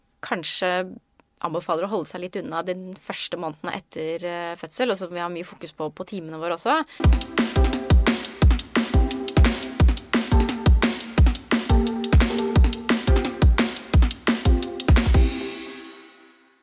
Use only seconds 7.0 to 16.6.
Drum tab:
CC |----------------|----------------|----------------|----------------|
HH |x-x-x-x-x-x-x-x-|x-x-x-x-x-x-x-x-|x-x-x-x-x-x-x-x-|x-x-x-x-x-x-x-x-|
SD |-o--o--oo---o---|-o--o------oo---|-o--o--oo---o---|-o--o------oo---|
BD |o-----o---o-----|o-----o----o----|o-----o---o-----|o-----o----o----|

CC |----------------|--------------x-|----------------|
HH |x-x-x-x-x-x-x-x-|x-x-x-x-x-x-x---|----------------|
SD |-o--o--oo---o---|-o--o------oo---|----------------|
BD |o-----o---o-----|o-----o----o-oo-|----------------|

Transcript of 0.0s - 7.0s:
kanskje anbefaler å holde seg litt unna den første måneden etter uh, fødsel, og som vi har mye fokus på på timene våre også,